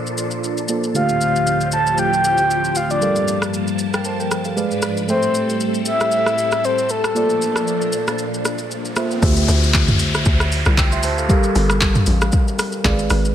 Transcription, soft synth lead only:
0.95 F5
1.73 A5
1.99 G5
2.76 F5
2.91 D5
5.09 C5
5.87 E5
6.65 C5
6.90 A4

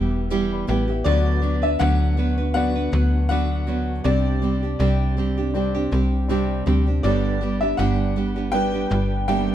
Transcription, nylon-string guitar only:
Already playing: G3 B3 E4 G4
0.30 E3 G3 B3 E4 G4
0.67 G3 B3 E4 G4
0.88 B3 E4 G4
1.05 D3 F#3 B3 D4 B4
1.42 F#3 B3 D4 B4
1.62 B3 D4 B4
1.79 D3 F#3 B3 D4 B4
2.17 F#3 B3 D4 B4
2.38 B3 D4 B4
2.55 F#3 B3 D4 B4
2.75 B3 D4 B4
2.92 F#3 B3 D4 B4
3.30 D3 F#3 B3 D4 B4
3.67 F#3 B3 D4 B4
4.04 C3 G3 C4 D4 G4
4.42 G3 C4 D4 G4
4.63 C4 D4 G4
4.80 C3 G3 C4 D4 G4
5.17 G3 C4 D4 G4
5.38 C4 D4 G4
5.54 G3 C4 D4 G4
5.75 C4 D4 G4
5.91 G3 C4 D4 G4
6.29 C3 G3 C4 D4 G4
6.66 G3 C4 D4 G4
6.87 C4 D4 G4
7.04 G2 D3 G3 B3 D4 G4
7.41 G3 B3 D4 G4
7.62 G3 B3 D4 G4
7.78 G2 D3 G3 B3 D4 G4
8.16 G3 B3 D4 G4
8.36 G3 B3 D4 G4
8.52 G3 B3 D4 G4
8.74 G3 B3 D4 G4
8.90 G3 B3 D4 G4
9.28 G2 D3 G3 B3 D4 G4

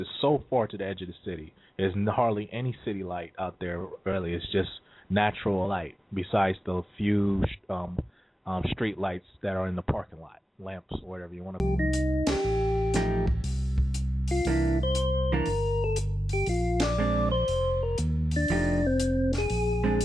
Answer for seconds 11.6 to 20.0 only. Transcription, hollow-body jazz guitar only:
Already playing: F3 A3 D#4 G4
12.96 F3 A3 D#4 G4
14.47 E3 A#3 D4
15.32 E3 A#3 D4
16.98 G#3 C4 D4
18.50 F3 A3 D#4 G4
19.84 G#3 C4 D4

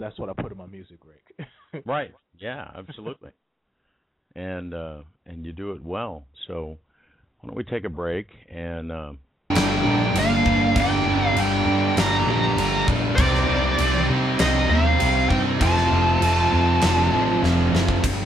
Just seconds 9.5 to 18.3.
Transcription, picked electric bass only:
9.55 G1
9.85 A#1
10.15 G1
10.45 G1
10.76 G1
11.06 G1
11.35 G1
11.66 G2
11.97 G1
12.27 A#1
12.57 G1
12.88 A#1
13.18 C2
13.48 C2
13.79 C2
14.10 C3
14.40 C2
14.69 D#2
15.01 C2
15.31 G2
15.61 F1
15.91 F1
16.21 F1
16.53 F2
16.83 F1
17.13 A1
17.43 F1
17.73 F#1
18.04 G1

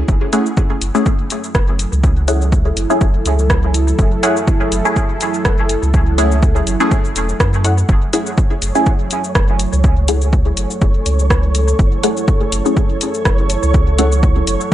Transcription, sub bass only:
0.08 F#1
0.82 F#1
1.55 F#1
1.92 C#2
2.77 F#1
3.01 F#1
3.26 C#2
3.99 F#1
4.72 F#1
5.45 F#1
5.83 C#2
6.67 F#1
7.16 E1
7.40 F#2
7.89 F#1
8.62 F#1
9.35 F#1
9.73 C#2
10.57 F#1
10.82 F#1
11.06 C#2
11.79 F#1
12.52 F#1
13.25 F#1
13.63 C#2
14.47 F#1

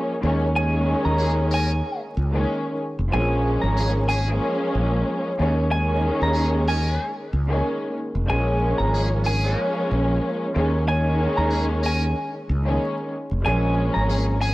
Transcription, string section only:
Already playing: F3 G#3 A#3 C#4
0.21 D#3 G#3 A#3 C#4
0.53 D#3 G#3 A#3 C#4
2.31 D#3 G#3 A#3 C#4
3.09 F3 G#3 A#3 C#4
4.26 F3 G#3 A#3 C#4
5.37 D#3 G#3 A#3 C#4
5.70 D#3 G#3 A#3 C#4
7.47 D#3 G#3 A#3 C#4
8.26 F3 G#3 A#3 C#4
9.42 F3 G#3 A#3 C#4
10.53 D#3 G#3 A#3 C#4
10.86 D#3 G#3 A#3 C#4
12.64 D#3 G#3 A#3 C#4
13.42 F3 G#3 A#3 C#4

